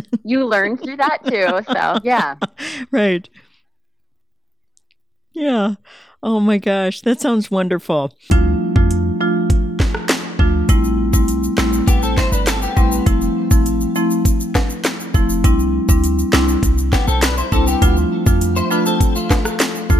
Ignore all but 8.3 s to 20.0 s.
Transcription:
8.31 D2 F3 A3 D4 F4, kick, closed hi-hat
8.76 F2 F3 A3 D4 F4, kick
8.91 closed hi-hat
9.20 F3 A3 D4 F4
9.50 kick, closed hi-hat
9.80 kick, snare
9.95 cross-stick
10.09 snare, closed hi-hat
10.39 D2 F3 A3 D4 F4, kick
10.69 A1 G3 A3 C4 E4, kick, closed hi-hat, shaker
10.84 shaker
11.13 B1 G3 A3 C4 E4, kick, shaker
11.28 closed hi-hat, shaker
11.43 shaker
11.58 A1 G3 A3 C4 E4, snare, shaker
11.73 shaker
11.88 A1 B3 G4, kick, closed hi-hat, shaker
12.03 C4 A4, shaker
12.17 E4 C5, kick, snare, shaker
12.32 G1 D4 B4, shaker
12.47 C4 A4, snare, closed hi-hat, shaker
12.62 B3 G4, shaker
12.77 A1 G3 A3 C4 E4, kick, shaker
12.92 shaker
13.06 F1 F3 A3 C4 E4, kick, closed hi-hat, shaker
13.21 shaker
13.51 A1 F3 A3 C4 E4, kick, shaker
13.66 closed hi-hat, shaker
13.81 shaker
13.96 F3 A3 C4 E4, shaker
14.11 shaker
14.25 kick, closed hi-hat, shaker
14.40 shaker
14.55 kick, snare, high timbale, shaker
14.70 shaker
14.84 snare, closed hi-hat, shaker
15.00 shaker
15.14 F1 F3 A3 C4 E4, kick, shaker
15.30 shaker
15.44 C2 G3 C4 D4 E4, kick, closed hi-hat, shaker
15.59 shaker
15.89 D2 G3 C4 D4 E4, kick, shaker
16.04 closed hi-hat, shaker
16.19 shaker
16.33 C2 G3 C4 D4 E4, snare, shaker
16.48 shaker
16.63 C2, kick, closed hi-hat, shaker
16.78 shaker
16.93 B3 G4, kick, snare, shaker
17.08 B1 C4 A4, shaker
17.22 D4 B4, snare, closed hi-hat, shaker
17.38 E4 C5, shaker
17.52 C2 G3 C4 D4 E4 A4, kick, shaker
17.67 B3 G4, shaker
17.82 D2 F3 A3 D4 F4, kick, closed hi-hat, shaker
17.97 shaker
18.26 F2 F3 A3 D4 F4, kick, shaker
18.41 closed hi-hat, shaker
18.56 E4 C5, shaker
18.71 F3 A3 D4 F4 B4, shaker
18.86 C4 A4, shaker
19.01 kick, closed hi-hat, shaker
19.16 A3 F4, shaker
19.30 kick, snare, high timbale, shaker
19.45 cross-stick, shaker
19.60 snare, closed hi-hat, shaker
19.75 shaker
19.90 D2 F3 A3 D4 F4, kick, shaker

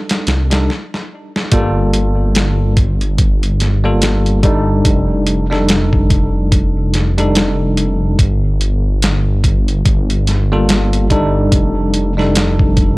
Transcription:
Already playing: G3 D4 D#4 A4
0.09 snare, closed hi-hat
0.27 C2, snare, closed hi-hat
0.51 G3 D4 D#4 A4, snare, closed hi-hat
0.70 snare
0.94 snare
1.36 snare
1.52 G1 G3 A#3 F4 A4, kick, closed hi-hat
1.93 closed hi-hat
2.35 snare, closed hi-hat
2.77 kick, closed hi-hat
3.01 closed hi-hat
3.18 kick, closed hi-hat
3.43 closed hi-hat
3.60 snare, closed hi-hat
3.84 G3 A#3 F4 A4
4.02 snare, closed hi-hat
4.26 closed hi-hat
4.43 G3 D4 D#4 A4, kick, closed hi-hat
4.85 F1, kick, closed hi-hat
5.27 closed hi-hat
5.50 G3 D4 D#4 A4, snare
5.69 snare, closed hi-hat
5.93 kick
6.10 kick, closed hi-hat
6.52 kick, closed hi-hat
6.94 snare, closed hi-hat
7.18 G3 D4 D#4 A4, closed hi-hat
7.35 snare, closed hi-hat
7.77 closed hi-hat
8.19 G1, kick, closed hi-hat
8.61 closed hi-hat
9.02 snare, closed hi-hat
9.44 kick, closed hi-hat
9.68 closed hi-hat
9.85 G1, kick, closed hi-hat
10.10 closed hi-hat
10.27 snare, closed hi-hat
10.52 G3 A#3 F4 A4
10.69 snare, closed hi-hat
10.93 closed hi-hat
11.10 G3 D4 D#4 A4, kick, closed hi-hat
11.52 F1, kick, closed hi-hat
11.94 closed hi-hat
12.17 G3 D4 D#4 A4, snare
12.35 snare, closed hi-hat
12.59 kick
12.77 kick, closed hi-hat

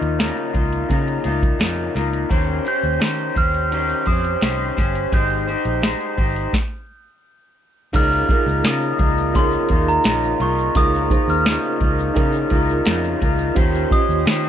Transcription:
Already playing: A#3 D#4 F4 F6
0.01 D#2, closed hi-hat
0.19 C#3 A#3 D#4 F4, snare, closed hi-hat
0.37 closed hi-hat
0.53 C#2 A#3 D#4 F4, kick, closed hi-hat
0.72 closed hi-hat
0.89 C#3 A#3 D#4 F4, kick, closed hi-hat
1.08 closed hi-hat
1.24 C#2 A#3 D#4 F4, closed hi-hat
1.43 kick, closed hi-hat
1.59 F2 C#3 A#3 D#4 F4, snare, closed hi-hat
1.94 C#2 A#3 D#4 F4, snare, closed hi-hat
2.13 closed hi-hat
2.30 D#2 D#3 C#4 G4 C5, kick, closed hi-hat
2.65 C#4 G4 C5 G6, closed hi-hat
2.83 D#2, closed hi-hat
3.00 D#3 C#4 G4 C5, snare, closed hi-hat
3.19 closed hi-hat
3.35 D#2 C#4 G4 C5 F6, kick, closed hi-hat
3.54 closed hi-hat
3.71 D#3 C#4 G4 C5, closed hi-hat
3.90 closed hi-hat
4.06 F2 C#4 G4 C5 D#6, kick, closed hi-hat
4.24 closed hi-hat
4.41 C2 D#3 C#4 G4 C5, snare, closed hi-hat
4.77 G1 C#4 G4 C5, kick, snare, closed hi-hat
4.95 closed hi-hat
5.12 G#1 G#3 D#4 G4 C5 G6, kick, closed hi-hat
5.30 closed hi-hat
5.47 D#4 G4 C5, closed hi-hat
5.65 A#1, closed hi-hat
5.82 G#3 D#4 G4 C5, snare, closed hi-hat
6.01 closed hi-hat
6.17 G#1 D#4 G4 C5, kick, closed hi-hat
6.36 closed hi-hat
6.53 kick, snare
7.93 C#2 C#3 A#3 D#4 F4 G#4 A#4 F6, kick, closed hi-hat, crash, shaker
8.12 shaker
8.29 A#3 D#4 F4 G#4 A#4, kick, closed hi-hat, shaker
8.46 C#2, shaker
8.64 C#3 A#3 D#4 F4 D#6, snare, closed hi-hat, shaker
8.81 shaker
8.98 C#2 A#3 D#4 F4, kick, closed hi-hat
9.18 shaker
9.33 C#3 A#3 D#4 F4 G#4 A#4 C6, kick, closed hi-hat, shaker
9.52 shaker
9.69 D#2 A#3 D#4 F4, kick, closed hi-hat
9.88 A#5, shaker
10.04 A#1 C#3 A#3 D#4 F4, snare, closed hi-hat, shaker
10.24 shaker
10.40 C2 A#3 D#4 F4 C#6, closed hi-hat
10.58 shaker
10.75 C#2 C#3 A#3 D#4 F4 G#4 A#4 D#6, kick, closed hi-hat, shaker
10.94 shaker
11.09 A#3 D#4 F4 G#4 C5, kick, closed hi-hat, shaker
11.28 D#2 F6, shaker
11.45 C#3 A#3 D#4 F4, snare, closed hi-hat, shaker
11.63 shaker
11.80 C#2 A#3 D#4 F4, kick, closed hi-hat
11.99 shaker
12.14 C#3 A#3 D#4 E4 F4 G#4 A#4, kick, closed hi-hat, shaker
12.33 shaker
12.50 C#2 A#3 D#4 F4, kick, closed hi-hat
12.69 shaker
12.85 F2 C#3 A#3 D#4 F4, snare, closed hi-hat, shaker
13.04 shaker
13.20 C#2 A#3 D#4 F4, kick, closed hi-hat
13.38 shaker
13.55 D#2 D#3 C#4 F4 G4 C5, kick, closed hi-hat, shaker
13.74 shaker
13.90 C#4 F4 G4 C5 D#5 D#6, kick, closed hi-hat, shaker
13.94 C#4
14.09 D#2, shaker
14.26 D#3 C#4 G4 C5, snare, closed hi-hat, shaker
14.44 shaker

